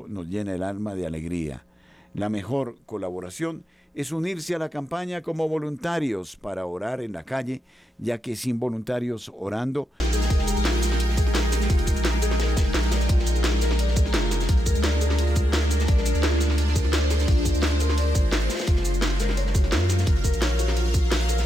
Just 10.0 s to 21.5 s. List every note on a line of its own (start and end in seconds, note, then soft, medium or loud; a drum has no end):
10.00 10.29 A#1 medium
10.00 18.46 G#3 medium
10.00 12.88 D#4 medium
10.00 10.65 F4 loud
10.00 10.48 G4 medium
10.00 10.13 G#4 loud
10.00 10.30 A#4 medium
10.00 12.88 A#4 medium
10.00 12.88 G5 medium
10.04 snare soft
10.04 closed hi-hat soft
10.12 10.29 G#4 loud
10.12 closed hi-hat medium
10.12 shaker medium
10.22 snare medium
10.22 closed hi-hat soft
10.22 shaker soft
10.30 10.55 F1 loud
10.30 10.46 A#4 medium
10.30 kick loud
10.30 closed hi-hat loud
10.30 closed hi-hat medium
10.38 snare soft
10.47 10.64 G4 medium
10.47 closed hi-hat medium
10.47 shaker medium
10.57 11.68 A#1 medium
10.57 closed hi-hat soft
10.57 shaker soft
10.65 10.81 F4 loud
10.65 snare loud
10.65 closed hi-hat medium
10.65 open hi-hat medium
10.74 snare soft
10.82 snare medium
10.82 closed hi-hat medium
10.82 shaker medium
10.92 snare medium
11.00 closed hi-hat medium
11.00 closed hi-hat loud
11.09 snare soft
11.17 11.34 G#4 loud
11.17 kick loud
11.17 closed hi-hat medium
11.17 shaker medium
11.27 snare soft
11.27 closed hi-hat soft
11.34 11.51 A#4 medium
11.34 snare loud
11.34 closed hi-hat loud
11.52 11.68 G4 medium
11.52 snare medium
11.52 closed hi-hat medium
11.52 shaker medium
11.62 snare soft
11.62 closed hi-hat soft
11.62 shaker soft
11.70 11.95 F1 loud
11.70 11.86 F4 loud
11.70 kick loud
11.70 closed hi-hat loud
11.70 closed hi-hat medium
11.79 closed hi-hat soft
11.87 kick medium
11.87 closed hi-hat medium
11.87 shaker medium
11.96 12.56 A#1 medium
11.96 closed hi-hat soft
11.96 shaker soft
12.05 snare loud
12.05 closed hi-hat medium
12.14 snare soft
12.22 12.39 G#4 loud
12.22 closed hi-hat medium
12.22 shaker medium
12.31 snare soft
12.31 snare medium
12.31 closed hi-hat soft
12.40 12.55 A#4 medium
12.40 snare loud
12.40 closed hi-hat loud
12.40 open hi-hat medium
12.49 closed hi-hat soft
12.57 12.73 F1 medium
12.57 kick loud
12.57 snare loud
12.57 closed hi-hat medium
12.57 open hi-hat medium
12.57 shaker medium
12.74 13.08 A#1 loud
12.74 snare loud
12.74 closed hi-hat loud
12.74 closed hi-hat medium
12.84 snare soft
12.84 closed hi-hat soft
12.91 18.46 D4 medium
12.91 15.68 A#4 medium
12.91 13.08 D5 medium
12.91 snare loud
12.91 closed hi-hat medium
12.91 open hi-hat medium
12.91 shaker medium
13.01 snare soft
13.01 closed hi-hat soft
13.01 shaker soft
13.09 14.15 A#1 loud
13.09 13.25 F4 loud
13.09 kick loud
13.09 closed hi-hat loud
13.09 closed hi-hat medium
13.19 snare soft
13.27 closed hi-hat medium
13.27 shaker medium
13.36 closed hi-hat soft
13.36 shaker soft
13.44 snare loud
13.44 closed hi-hat medium
13.44 open hi-hat medium
13.53 snare soft
13.62 13.78 A#4 loud
13.62 snare medium
13.62 closed hi-hat medium
13.62 shaker medium
13.71 snare medium
13.79 13.95 D5 medium
13.79 closed hi-hat loud
13.79 closed hi-hat medium
13.88 snare medium
13.96 14.12 G#4 medium
13.96 kick loud
13.96 closed hi-hat medium
13.96 shaker medium
14.06 snare soft
14.06 closed hi-hat soft
14.14 14.47 F1 medium
14.14 14.30 F4 loud
14.14 snare loud
14.14 closed hi-hat loud
14.14 closed hi-hat medium
14.31 snare medium
14.31 closed hi-hat medium
14.31 shaker medium
14.41 snare soft
14.41 closed hi-hat soft
14.41 shaker soft
14.49 14.74 A#1 loud
14.49 kick loud
14.49 closed hi-hat medium
14.57 closed hi-hat soft
14.66 14.83 A#4 loud
14.66 kick medium
14.66 closed hi-hat medium
14.66 shaker medium
14.75 15.87 D2 medium
14.75 closed hi-hat soft
14.75 shaker soft
14.83 15.00 D5 medium
14.83 snare loud
14.83 closed hi-hat medium
14.93 snare soft
15.01 15.17 G#4 medium
15.01 closed hi-hat medium
15.01 shaker medium
15.10 snare soft
15.10 snare medium
15.10 closed hi-hat soft
15.18 15.34 F4 loud
15.18 closed hi-hat medium
15.18 closed hi-hat loud
15.27 closed hi-hat soft
15.35 kick loud
15.35 closed hi-hat medium
15.35 shaker medium
15.53 snare loud
15.53 closed hi-hat loud
15.63 snare soft
15.63 closed hi-hat soft
15.71 15.88 A#4 loud
15.71 18.47 C5 medium
15.71 closed hi-hat medium
15.71 shaker medium
15.80 snare medium
15.80 closed hi-hat soft
15.80 shaker soft
15.87 closed hi-hat medium
15.88 16.13 A#1 loud
15.88 16.04 D5 medium
15.88 kick loud
15.88 closed hi-hat medium
15.97 snare soft
16.06 16.22 G#4 medium
16.06 closed hi-hat medium
16.06 shaker medium
16.15 17.27 D2 medium
16.15 closed hi-hat soft
16.15 shaker soft
16.23 16.39 F4 loud
16.23 snare loud
16.23 closed hi-hat medium
16.23 open hi-hat medium
16.32 snare soft
16.40 snare medium
16.40 closed hi-hat medium
16.40 shaker medium
16.50 snare soft
16.50 snare medium
16.58 closed hi-hat medium
16.67 snare soft
16.76 16.92 A#4 loud
16.76 kick loud
16.76 closed hi-hat medium
16.76 shaker medium
16.84 snare soft
16.84 closed hi-hat soft
16.93 17.09 D5 medium
16.93 snare loud
16.93 closed hi-hat medium
17.10 17.26 G#4 medium
17.10 snare medium
17.10 closed hi-hat medium
17.10 shaker medium
17.19 snare soft
17.19 closed hi-hat soft
17.19 shaker soft
17.28 17.53 A#1 loud
17.28 17.44 F4 loud
17.28 kick loud
17.28 closed hi-hat medium
17.37 closed hi-hat soft
17.45 kick medium
17.45 closed hi-hat medium
17.45 shaker medium
17.54 18.14 D2 medium
17.54 closed hi-hat soft
17.54 shaker soft
17.62 snare loud
17.62 closed hi-hat medium
17.72 snare soft
17.80 17.97 A#4 loud
17.80 closed hi-hat medium
17.80 shaker medium
17.89 snare soft
17.89 snare medium
17.89 closed hi-hat soft
17.98 18.13 D5 medium
17.98 closed hi-hat medium
18.07 closed hi-hat soft
18.15 18.49 G#1 medium
18.15 18.31 F4 medium
18.15 kick loud
18.15 closed hi-hat medium
18.15 shaker medium
18.32 snare loud
18.32 closed hi-hat medium
18.42 closed hi-hat soft
18.49 21.46 F#3 medium
18.49 18.60 F4 loud
18.49 21.46 A#4 medium
18.49 21.46 F5 medium
18.49 snare medium
18.49 closed hi-hat medium
18.49 open hi-hat medium
18.49 shaker medium
18.54 snare medium
18.54 open hi-hat medium
18.58 snare loud
18.58 closed hi-hat soft
18.58 open hi-hat medium
18.58 shaker soft
18.67 19.74 F#1 loud
18.67 18.83 F4 loud
18.67 kick loud
18.67 closed hi-hat medium
18.76 snare soft
18.85 closed hi-hat medium
18.85 shaker medium
18.94 closed hi-hat soft
18.94 shaker soft
19.01 snare loud
19.01 closed hi-hat medium
19.01 open hi-hat medium
19.11 snare soft
19.20 19.36 A#4 loud
19.20 snare medium
19.20 closed hi-hat medium
19.20 shaker medium
19.29 snare medium
19.37 19.53 C#5 medium
19.37 closed hi-hat medium
19.46 snare soft
19.55 19.70 F#4 medium
19.55 kick loud
19.55 closed hi-hat medium
19.55 shaker medium
19.64 snare soft
19.64 closed hi-hat soft
19.72 20.06 F#2 medium
19.72 19.88 F4 loud
19.72 snare loud
19.72 closed hi-hat medium
19.89 snare medium
19.89 closed hi-hat medium
19.89 shaker medium
19.99 snare medium
19.99 closed hi-hat soft
19.99 shaker soft
20.06 20.32 F#1 loud
20.06 kick loud
20.06 closed hi-hat medium
20.16 closed hi-hat soft
20.24 20.41 A#4 loud
20.24 kick medium
20.24 closed hi-hat medium
20.24 shaker medium
20.34 21.45 A#1 medium
20.34 closed hi-hat soft
20.34 shaker soft
20.42 20.58 C#5 medium
20.42 snare loud
20.42 closed hi-hat medium
20.51 snare soft
20.59 20.75 F#4 medium
20.59 closed hi-hat medium
20.59 shaker medium
20.68 snare soft
20.68 snare medium
20.68 closed hi-hat soft
20.76 20.93 F4 loud
20.76 closed hi-hat medium
20.86 closed hi-hat soft
20.94 kick loud
20.94 closed hi-hat medium
20.94 shaker medium
21.12 snare loud
21.12 closed hi-hat loud
21.12 closed hi-hat medium
21.20 snare soft
21.20 closed hi-hat soft
21.29 21.46 A#4 loud
21.29 closed hi-hat medium
21.29 shaker medium
21.38 snare medium
21.38 closed hi-hat soft
21.38 shaker soft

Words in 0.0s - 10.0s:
nos llena el alma de alegría. La mejor colaboración es unirse a la campaña como voluntarios para orar en la calle, ya que sin voluntarios orando